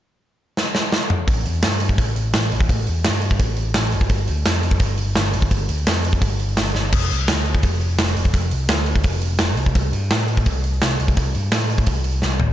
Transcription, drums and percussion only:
0.57 snare
0.75 snare
0.92 snare
1.10 mid tom
1.28 kick, open hi-hat
1.46 open hi-hat
1.63 snare, open hi-hat
1.80 open hi-hat
1.89 kick
1.98 kick, open hi-hat
2.16 open hi-hat
2.34 snare, open hi-hat
2.52 open hi-hat
2.61 kick
2.69 kick, open hi-hat
2.87 open hi-hat
3.04 snare, open hi-hat
3.22 open hi-hat
3.31 kick
3.40 kick, open hi-hat
3.57 open hi-hat
3.74 snare, open hi-hat
3.92 open hi-hat
4.01 kick
4.10 kick, open hi-hat
4.28 open hi-hat
4.45 snare, open hi-hat
4.63 open hi-hat
4.71 kick
4.80 kick, open hi-hat
4.98 open hi-hat
5.15 snare, open hi-hat
5.34 open hi-hat
5.42 kick
5.51 kick, open hi-hat
5.69 open hi-hat
5.87 snare, open hi-hat
6.05 open hi-hat
6.13 kick
6.22 kick, open hi-hat
6.40 open hi-hat
6.57 snare, open hi-hat
6.75 snare
6.93 kick, crash
7.11 open hi-hat
7.28 snare, open hi-hat
7.46 open hi-hat
7.55 kick
7.63 kick, open hi-hat
7.81 open hi-hat
7.98 snare, open hi-hat
8.17 open hi-hat
8.25 kick
8.34 kick, open hi-hat
8.51 open hi-hat
8.69 snare, open hi-hat
8.86 open hi-hat
8.96 kick
9.04 kick, open hi-hat
9.22 open hi-hat
9.39 snare, open hi-hat
9.57 open hi-hat
9.66 kick
9.75 kick, open hi-hat
9.93 open hi-hat
10.11 snare, open hi-hat
10.28 open hi-hat
10.37 kick
10.46 kick, open hi-hat
10.64 open hi-hat
10.82 snare, open hi-hat
11.00 open hi-hat
11.08 kick
11.17 kick, open hi-hat
11.35 open hi-hat
11.52 snare, open hi-hat
11.70 open hi-hat
11.78 kick
11.87 kick, open hi-hat
12.04 open hi-hat
12.22 snare
12.40 floor tom

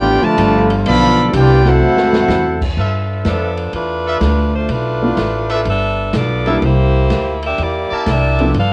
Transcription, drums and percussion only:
0.38 kick, hi-hat pedal, ride
0.70 ride
0.86 kick, ride
1.33 kick, hi-hat pedal, ride
1.65 snare
1.97 snare
2.13 snare
2.29 snare, hi-hat pedal
2.61 kick, crash
2.77 kick
3.25 kick, snare, hi-hat pedal, ride
3.57 ride
3.73 kick, ride
4.21 kick, snare, hi-hat pedal, ride
4.69 kick, ride
5.17 kick, snare, hi-hat pedal, ride
5.50 ride
5.65 kick, ride
6.13 kick, snare, hi-hat pedal, ride
6.46 ride
6.62 kick, ride
7.10 snare, hi-hat pedal, ride
7.43 ride
7.58 kick, ride
8.06 kick, snare, hi-hat pedal, ride
8.39 ride
8.54 kick, ride

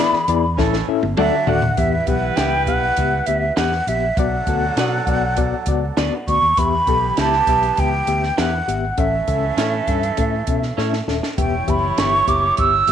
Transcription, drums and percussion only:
0.13 snare
0.28 closed hi-hat
0.58 kick, snare
0.73 snare
1.03 high tom
1.17 mid tom
1.47 floor tom
1.62 floor tom
1.77 kick, closed hi-hat
2.07 kick, closed hi-hat
2.37 snare, closed hi-hat
2.67 kick, closed hi-hat
2.96 kick, closed hi-hat
3.26 closed hi-hat
3.57 snare, closed hi-hat
3.72 snare
3.87 closed hi-hat
4.17 kick, closed hi-hat
4.47 kick, closed hi-hat
4.77 snare, closed hi-hat
5.07 kick, closed hi-hat
5.36 kick, closed hi-hat
5.66 kick, closed hi-hat
5.97 snare, closed hi-hat
6.28 kick, closed hi-hat
6.57 kick, closed hi-hat
6.87 kick, closed hi-hat
7.17 snare, closed hi-hat
7.32 snare
7.47 kick, closed hi-hat
7.63 closed hi-hat
7.77 kick, closed hi-hat
8.07 closed hi-hat
8.23 snare
8.38 snare, closed hi-hat
8.68 closed hi-hat
8.98 kick, closed hi-hat
9.28 kick, closed hi-hat
9.58 snare, closed hi-hat
9.87 kick, closed hi-hat
10.03 closed hi-hat
10.17 kick, closed hi-hat
10.47 kick, closed hi-hat
10.62 snare
10.78 snare
10.93 snare
11.08 snare
11.23 snare
11.38 kick, closed hi-hat
11.68 kick, closed hi-hat
11.98 snare, closed hi-hat
12.28 kick, closed hi-hat
12.57 kick, closed hi-hat
12.87 closed hi-hat

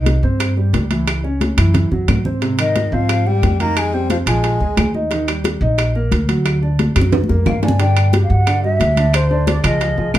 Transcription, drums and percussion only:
0.06 high bongo, high conga, high timbale
0.23 high bongo, high conga
0.40 high bongo, high conga, high timbale, claves
0.57 high bongo, high conga
0.74 high bongo, low bongo, high conga, high timbale
0.91 high conga, high timbale
1.07 high bongo, high conga, high timbale, claves
1.24 high bongo, high conga
1.41 high bongo, high conga, high timbale
1.58 high bongo, high conga, high timbale, claves
1.74 high bongo, low conga, high timbale
1.91 high bongo, low conga
2.08 high bongo, low bongo, low conga, high timbale, low timbale, claves
2.25 low conga
2.42 high bongo, high conga, high timbale
2.59 high bongo, high conga, high timbale, claves
2.76 high bongo, high conga, high timbale
2.92 high bongo, high conga
3.09 high bongo, high conga, high timbale, claves
3.26 high bongo, high conga
3.43 high bongo, low bongo, high conga, high timbale
3.60 high conga, high timbale
3.76 high bongo, high conga, high timbale, claves
3.93 high bongo, high conga
4.10 high bongo, high conga, high timbale
4.27 high bongo, high timbale, claves
4.44 high bongo, high conga, high timbale
4.61 high bongo, high conga
4.77 high bongo, low bongo, high conga, high timbale, low timbale, claves
4.94 high conga
5.11 high bongo, high conga, high timbale
5.28 high bongo, high conga, high timbale, claves
5.44 high bongo, high conga, high timbale
5.61 high bongo, high conga
5.78 high bongo, high conga, high timbale, claves
5.95 high bongo, high conga
6.12 high bongo, low bongo, high conga, high timbale
6.29 high conga, high timbale
6.46 high bongo, high conga, high timbale, claves
6.63 high bongo, high conga
6.79 high bongo, high conga, high timbale
6.96 high bongo, high timbale, claves
7.01 low conga
7.12 high bongo, low conga, high timbale
7.24 high conga
7.29 high bongo
7.46 low bongo, low conga, low timbale, claves
7.63 low bongo, low timbale
7.68 low conga
7.80 high bongo, high conga, high timbale
7.96 high bongo, high conga, high timbale, claves
8.13 high bongo, high conga, high timbale
8.30 high bongo, high conga
8.47 high bongo, high conga, high timbale, claves
8.64 high bongo, high conga
8.80 high bongo, low bongo, high conga, high timbale
8.97 high conga, high timbale
9.14 high bongo, high conga, high timbale, claves
9.30 high bongo, high conga
9.47 high bongo, high conga, high timbale
9.64 high bongo, high conga, high timbale, claves
9.81 high bongo, high conga, high timbale
9.97 high bongo, high conga
10.14 high bongo, low bongo, high conga, high timbale, claves

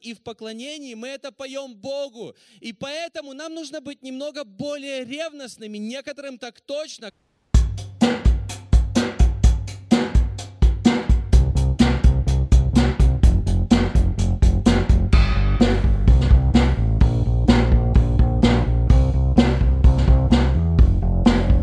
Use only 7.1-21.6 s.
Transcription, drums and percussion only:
7.54 kick, closed hi-hat
7.77 closed hi-hat
8.01 snare, closed hi-hat
8.25 kick, closed hi-hat
8.49 closed hi-hat
8.72 kick, closed hi-hat
8.95 snare, closed hi-hat
9.19 kick, closed hi-hat
9.43 kick, closed hi-hat
9.67 closed hi-hat
9.91 snare, closed hi-hat
10.14 kick, closed hi-hat
10.38 closed hi-hat
10.62 kick, closed hi-hat
10.84 snare, closed hi-hat
11.09 kick, closed hi-hat
11.32 kick, closed hi-hat
11.56 closed hi-hat
11.79 snare, closed hi-hat
12.03 kick, closed hi-hat
12.28 closed hi-hat
12.52 kick, closed hi-hat
12.75 snare, closed hi-hat
13.00 kick, closed hi-hat
13.23 kick, closed hi-hat
13.47 closed hi-hat
13.70 snare, closed hi-hat
13.95 kick, closed hi-hat
14.18 closed hi-hat
14.42 kick, closed hi-hat
14.65 snare, closed hi-hat
14.89 kick, closed hi-hat
15.12 kick, crash
15.60 snare, open hi-hat
15.84 kick
16.08 kick, open hi-hat
16.20 snare
16.31 kick
16.54 snare, open hi-hat
17.00 kick, open hi-hat
17.47 snare, open hi-hat
17.72 kick
17.94 kick, open hi-hat
18.19 kick
18.42 snare, open hi-hat
18.89 kick, open hi-hat
19.37 snare, open hi-hat
19.61 kick
19.84 kick, open hi-hat
19.97 snare
20.08 kick
20.31 snare, open hi-hat
20.78 kick, open hi-hat
21.25 snare, open hi-hat
21.50 kick

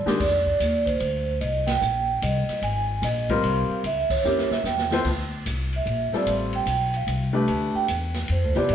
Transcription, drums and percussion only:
0.07 snare
0.20 kick, snare, crash
0.46 kick
0.60 hi-hat pedal, ride
0.87 kick, ride
1.00 ride
1.41 ride
1.67 snare, ride
1.82 hi-hat pedal
2.22 hi-hat pedal, ride
2.49 snare, ride
2.62 ride
3.03 snare, hi-hat pedal, ride
3.29 kick, ride
3.44 ride
3.84 ride
4.10 kick, crash
4.25 hi-hat pedal
4.38 snare
4.51 snare
4.65 snare, hi-hat pedal
4.78 snare
4.91 snare
5.05 kick, crash
5.46 hi-hat pedal, ride
5.73 ride
5.87 ride
6.12 snare
6.27 ride
6.53 ride
6.67 hi-hat pedal, ride
6.94 ride
7.08 ride
7.48 ride
7.88 hi-hat pedal, ride
8.14 snare, ride
8.28 ride
8.54 snare
8.69 ride

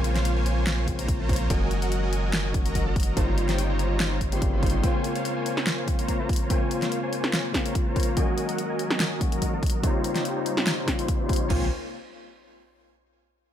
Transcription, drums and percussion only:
0.04 closed hi-hat
0.16 snare, closed hi-hat
0.25 closed hi-hat
0.46 closed hi-hat
0.67 snare, closed hi-hat
0.88 kick, closed hi-hat
0.99 closed hi-hat
1.08 kick, closed hi-hat
1.29 kick, closed hi-hat
1.33 closed hi-hat
1.36 closed hi-hat
1.50 kick, closed hi-hat
1.71 closed hi-hat
1.82 closed hi-hat
1.92 closed hi-hat
2.13 closed hi-hat
2.33 snare, closed hi-hat
2.54 kick, closed hi-hat
2.66 closed hi-hat
2.75 kick, closed hi-hat
2.96 kick, closed hi-hat
3.00 closed hi-hat
3.03 closed hi-hat
3.17 kick, closed hi-hat
3.38 closed hi-hat
3.49 snare, closed hi-hat
3.58 closed hi-hat
3.79 closed hi-hat
4.00 snare, closed hi-hat
4.21 kick, closed hi-hat
4.32 closed hi-hat
4.42 kick, closed hi-hat
4.63 kick, closed hi-hat
4.66 closed hi-hat
4.70 closed hi-hat
4.83 kick, closed hi-hat
5.04 closed hi-hat
5.16 closed hi-hat
5.25 closed hi-hat
5.46 closed hi-hat
5.57 snare
5.67 snare, closed hi-hat
5.88 kick, closed hi-hat
5.99 closed hi-hat
6.08 kick, closed hi-hat
6.29 kick, closed hi-hat
6.33 closed hi-hat
6.36 closed hi-hat
6.50 kick, closed hi-hat
6.71 closed hi-hat
6.82 snare, closed hi-hat
6.92 closed hi-hat
7.13 closed hi-hat
7.24 snare
7.33 snare, closed hi-hat
7.54 kick, snare, closed hi-hat
7.66 closed hi-hat
7.75 kick, closed hi-hat
7.96 kick, closed hi-hat
8.00 closed hi-hat
8.03 closed hi-hat
8.17 kick, closed hi-hat
8.38 closed hi-hat
8.49 closed hi-hat
8.58 closed hi-hat
8.79 closed hi-hat
8.91 snare
9.00 snare, closed hi-hat
9.21 kick, closed hi-hat
9.32 closed hi-hat
9.42 kick, closed hi-hat
9.63 kick, closed hi-hat
9.66 closed hi-hat
9.70 closed hi-hat
9.83 kick, closed hi-hat
10.04 closed hi-hat
10.16 snare, closed hi-hat
10.25 closed hi-hat
10.46 closed hi-hat
10.57 snare
10.67 snare, closed hi-hat
10.88 kick, snare, closed hi-hat
10.99 closed hi-hat
11.08 kick, closed hi-hat
11.29 kick, closed hi-hat
11.33 closed hi-hat
11.36 closed hi-hat
11.50 kick, floor tom, crash

